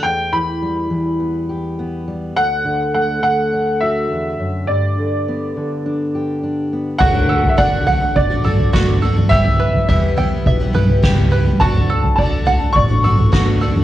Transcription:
<<
  \new Staff \with { instrumentName = "Upright piano" } { \time 4/4 \key d \major \tempo 4 = 104 g''8 b''2. r8 | fis''4 fis''8 fis''4 e''4. | d''2. r4 | fis''8.~ fis''32 e''32 fis''4 d''4. r8 |
e''2. r4 | a''4 a''4 cis'''4. r8 | }
  \new Staff \with { instrumentName = "Five-string banjo" } { \time 4/4 \key d \major r1 | r1 | r1 | fis'8 a'8 d''8 fis''8 d''8 a'8 fis'8 a'8 |
g'8 b'8 e''8 g''8 e''8 b'8 g'8 b'8 | fis'8 a'8 d''8 fis''8 d''8 a'8 fis'8 a'8 | }
  \new Staff \with { instrumentName = "Twelve-string acoustic guitar" } { \time 4/4 \key d \major r1 | r1 | r1 | <d a d' fis'>16 <a d' fis'>8. <d a d' fis'>8 <d a d' fis'>16 <a d' fis'>8 <a d' fis'>16 <d a d' fis'>8 <d a d' fis'>8 <d a d' fis'>16 <a d' fis'>16 |
<e, b, e g b g'>16 <e g b g'>8. <e, b, e g b g'>8 <e g b g'>8. <e g b g'>16 <e g b g'>8 <e, b, e g b g'>8 <e g b g'>16 <e g b g'>16 | <d a d' fis'>16 <a d' fis'>8. <d a d' fis'>8 <d a d' fis'>16 <a d' fis'>8 <a d' fis'>16 <d a d' fis'>16 <a d' fis'>16 <d a d' fis'>8 <d a d' fis'>16 <a d' fis'>16 | }
  \new Staff \with { instrumentName = "Steel-string acoustic guitar" } { \clef bass \time 4/4 \key d \major << { r4 g4 b8 g'8 b8 g8 | r4 a4 d'8 fis'4. | r4 b4 d'8 g'8 d'8 b8 | r1 |
r1 | r1 | } \\ { e,8 e4 e2~ e8 | d,8 d4 d4. e,8 fis,8 | g,8 d4 d2~ d8~ | d1 |
r1 | r1 | } >> }
  \new Staff \with { instrumentName = "Upright bass" } { \clef bass \time 4/4 \key d \major r1 | r1 | r1 | d,4 d,4 a,,4 d,4 |
e,4 e,4 b,,4 cis,4 | d,4 d,4 a,,4 d,4 | }
  \new DrumStaff \with { instrumentName = "Drums" } \drummode { \time 4/4 r4 r4 r4 r4 | r4 r4 r4 r4 | r4 r4 r4 r4 | <cymc bd tomfh>16 tomfh8 tomfh16 bd8 tomfh8 <bd tomfh>8 toml16 tomfh16 <bd sn toml>8. toml16 |
<bd tomfh>16 tomfh8 tomfh16 bd8 tomfh8 <bd tomfh>8 toml16 tomfh16 <bd sn toml>8. toml16 | <bd tomfh>16 tomfh8 tomfh16 bd8 tomfh8 <bd tomfh>8 toml16 tomfh16 <bd sn toml>8. toml16 | }
>>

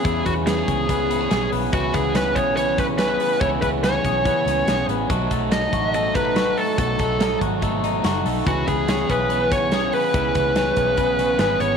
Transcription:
<<
  \new Staff \with { instrumentName = "Lead electric guitar" } { \time 4/4 \key cis \minor \tempo 4 = 143 gis'8 fis'8 gis'2~ gis'8 r8 | fis'8 gis'8 b'8 cis''8 cis''8 b'8 b'4 | cis''8 b'8 cis''2~ cis''8 r8 | r4 dis''4 dis''8 b'4 a'8 |
a'4. r2 r8 | fis'8 gis'4 b'4 cis''4 b'8~ | b'2. b'8 cis''8 | }
  \new Staff \with { instrumentName = "Clean electric guitar" } { \time 4/4 \key cis \minor <e b cis' gis'>8 b8 b16 cis'16 gis'8 b8 b16 cis'16 gis'8 b8 | e8 b8 cis'8 gis'8 b8 cis'8 fis'16 gis'16 b8 | e8 b8 b16 cis'16 gis'8 b8 cis'8 gis'8 b8 | fis8 a8 dis'8 fis'8 a8 dis'8 fis'8 a8 |
fis8 a8 dis'8 fis'8 a8 dis'8 fis'8 a8 | e8 b8 cis'8 gis'8 b8 cis'8 gis'8 b8 | e8 b8 cis'8 gis'8 b8 cis'8 gis'8 b8 | }
  \new Staff \with { instrumentName = "Overdriven electric guitar" } { \time 4/4 \key cis \minor <e b cis' gis'>8 <b cis' gis'>8 <e b cis' gis'>4 <e b cis' gis'>4 <e b cis' gis'>4 | <cis e b cis' gis'>8 <b cis' gis'>8 <e b cis' gis'>4 <cis e b cis' gis'>4 <e b cis' gis'>4 | <cis e b cis' gis'>8 <b cis' gis'>8 <e b cis' gis'>4 <cis e b cis' gis'>4 <e b cis' gis'>4 | <b, fis a dis' a'>8 <a dis' a'>8 <fis a dis' a'>8 <a dis' a'>8 <b, fis a dis' a'>4 <fis a dis' a'>4 |
<b, fis a dis' a'>8 <a dis' a'>8 <fis a dis' a'>4 <b, fis a dis' a'>4 <fis a dis' a'>8 <a dis' a'>8 | <cis e b cis' gis'>8 <b cis' gis'>8 <e b cis' gis'>8 <b cis' gis'>8 <cis e b cis' gis'>4 <e b cis' gis'>8 <b cis' gis'>8 | <cis e b cis' gis'>8 <b cis' gis'>8 <e b cis' gis'>4 <cis e b cis' gis'>4 <e b cis' gis'>4 | }
  \new Staff \with { instrumentName = "Fingered electric bass" } { \clef bass \time 4/4 \key cis \minor e,8 e,4 cis,4. b,,8 b,,8 | cis,8 cis,4 b,,2 r8 | cis,8 cis,4 b,,8. r16 cis,8 b,,8 a,,8 | b,,8 b,,4 a,,2 r8 |
b,,8 b,,4 gis,,4. fis,,8 b,,8 | cis,8 cis,4 b,,2 r8 | cis,8 cis,4 b,,4. gis,,8 gis,,8 | }
  \new DrumStaff \with { instrumentName = "Drums" } \drummode { \time 4/4 <hh bd>8 <hh bd>8 <hh sn>8 <hh bd>8 <hh bd>8 hh8 <hh sn>8 hho8 | <hh bd>8 <hh bd>8 <hh sn>8 <hh bd>8 hh8 <hh bd sn>8 <hh sn>8 hho8 | <hh bd>8 <hh bd>8 <hh sn>8 <hh bd>8 <hh bd>8 <hh sn>8 <hh sn>8 hh8 | <hh bd>8 <hh bd>8 <hh sn>8 <hh bd>8 hh8 <hh bd sn>8 <hh sn>8 hho8 |
<hh bd>8 <hh bd>8 <hh sn>8 <hh bd>8 <hh bd>8 hh8 <hh sn>8 hho8 | <hh bd>8 <hh bd>8 <hh sn>8 <hh bd>8 hh8 <hh bd>8 <hh sn>8 hho8 | <hh bd>8 <hh bd>8 <hh sn>8 <hh bd>8 <hh bd>8 <hh sn>8 <hh sn>8 hh8 | }
>>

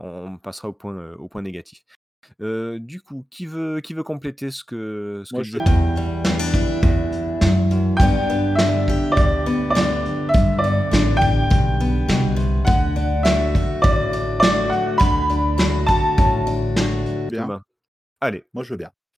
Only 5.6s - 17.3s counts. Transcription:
<<
  \new Staff \with { instrumentName = "Upright piano" } { \time 4/4 \key g \major \tempo 4 = 103 g''2. r4 | g''4 e''4 d''4 d''4 | e''8 d''4 g''2 r8 | fis''4 e''4 d''4 d''8 fis''8 |
b''4. a''4 r4. | }
  \new Staff \with { instrumentName = "Steel-string acoustic guitar" } { \time 4/4 \key g \major << { <g e'>8 g8 b16 d'16 e'2~ e'8 | <d b d' g'>8 b8 d'8 g'4 b8 g'4 | r8 b8 d'8 g'4 b4. | r8 d'8 fis'8 fis'4 d'8 fis'4 |
r8 d'8 fis'8 fis'4 d'8 fis'4 | } \\ { e,4 e4 e,4 e,8 fis,8 | g,4 d4 g,4 d4 | g,4 d4 g,4 b,8 c8 | d4 a4 a,4 a4 |
d4 a4 a,4 a4 | } >> }
  \new Staff \with { instrumentName = "Upright bass" } { \clef bass \time 4/4 \key g \major e,2 e,4 fis,4 | g,2 d,2 | g,4 a,,4 b,,4 c,4 | d,2 a,,2 |
d,2 a,,2 | }
  \new DrumStaff \with { instrumentName = "Drums" } \drummode { \time 4/4 <hh bd>8 hh8 <hh sn>8 <hh bd>8 <hh bd>8 hh8 <hh sn>8 hh8 | <hh bd>8 hh8 <hh sn>8 <hh bd>8 <hh bd>8 hh8 <hh sn>8 hh8 | <hh bd>8 hh8 <hh sn>8 <hh bd>8 <hh bd>8 hh8 <hh sn>8 hh8 | <hh bd>8 hh8 <hh sn>8 <hh bd>8 <hh bd>8 hh8 <hh sn>8 hh8 |
<hh bd>8 hh8 <hh sn>8 <hh bd>8 <hh bd>8 hh8 <hh sn>8 hh8 | }
>>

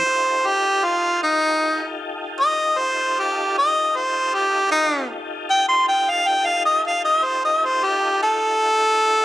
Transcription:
<<
  \new Staff \with { instrumentName = "Harmonica" } { \time 12/8 \key f \major \tempo 4. = 52 c''8 g'8 f'8 ees'4 r8 ees''8 c''8 g'8 ees''8 c''8 g'8 | ees'8 r8 g''16 c'''16 g''16 f''16 g''16 f''16 ees''16 f''16 ees''16 c''16 ees''16 c''16 g'8 a'4. | }
  \new Staff \with { instrumentName = "Tonewheel organ" } { \time 12/8 \key f \major <ees' f' g' a'>1. | <ees' f' g' a'>1. | }
>>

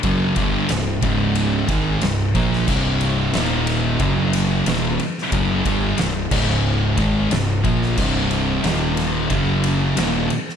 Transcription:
<<
  \new Staff \with { instrumentName = "Distorted electric guitar" } { \clef bass \time 4/4 \key ees \major \tempo 4 = 91 <fis, des fis>8 <g, d g>8 <c, g,>8 <des, aes, des>4 <aes, ees aes>8 <c, g,>8 <bes, f bes>8 | <c, g, c>4 <ees, bes, ees>4 <fis, cis fis>4 <ees, bes, ees>8 r8 | <fis, des fis>8 <g, d g>8 <c, g,>8 <des, aes, des>4 <aes, ees aes>8 <c, g,>8 <bes, f bes>8 | <c, g, c>4 <ees, bes, ees>4 <fis, cis fis>4 <ees, bes, ees>8 r8 | }
  \new Staff \with { instrumentName = "Distorted electric guitar" } { \clef bass \time 4/4 \key ees \major <fis, des fis>8 <g, d g>8 <c, g,>8 <des, aes, des>4 <aes, ees aes>8 <c, g,>8 <bes, f bes>8 | <c, g, c>4 <ees, bes, ees>4 <fis, cis fis>4 <ees, bes, ees>8 r8 | <fis, des fis>8 <g, d g>8 <c, g,>8 <des, aes, des>4 <aes, ees aes>8 <c, g,>8 <bes, f bes>8 | <c, g, c>4 <ees, bes, ees>4 <fis, cis fis>4 <ees, bes, ees>8 r8 | }
  \new Staff \with { instrumentName = "Distorted electric guitar" } { \clef bass \time 4/4 \key ees \major <fis, des fis>8 <g, d g>8 <c, g,>8 <des, aes, des>4 <aes, ees aes>8 <c, g,>8 <bes, f bes>8 | <c, g, c>4 <ees, bes, ees>4 <fis, cis fis>4 <ees, bes, ees>8 r8 | <fis, des fis>8 <g, d g>8 <c, g,>8 <des, aes, des>4 <aes, ees aes>8 <c, g,>8 <bes, f bes>8 | <c, g, c>4 <ees, bes, ees>4 <fis, cis fis>4 <ees, bes, ees>8 r8 | }
  \new Staff \with { instrumentName = "Fingered electric bass" } { \clef bass \time 4/4 \key ees \major fis,,8 g,,8 c,,8 des,,4 aes,,8 c,,8 bes,,8 | c,,4 ees,,4 fis,,4 ees,,8 r8 | fis,,8 g,,8 c,,8 des,,4 aes,,8 c,,8 bes,,8 | c,,4 ees,,4 fis,,4 ees,,8 r8 | }
  \new DrumStaff \with { instrumentName = "Drums" } \drummode { \time 4/4 <bd cymr>8 <bd cymr>8 <cymr sn>8 <bd cymr>8 cymr8 <bd cymr sn>8 <cymr sn>8 <bd cymr>16 sn16 | <cymc bd>8 cymr8 <cymr sn>8 <cymr sn>8 <bd cymr>8 <cymr sn>8 <cymr sn>8 cymr16 sn16 | <bd cymr>8 <bd cymr>8 <cymr sn>8 <cymc bd>8 r8 <bd cymr sn>8 <cymr sn>8 <bd cymr>16 sn16 | <cymc bd>8 cymr8 <cymr sn>8 <cymr sn>8 <bd cymr>8 cymr8 <cymr sn>8 cymr16 sn16 | }
>>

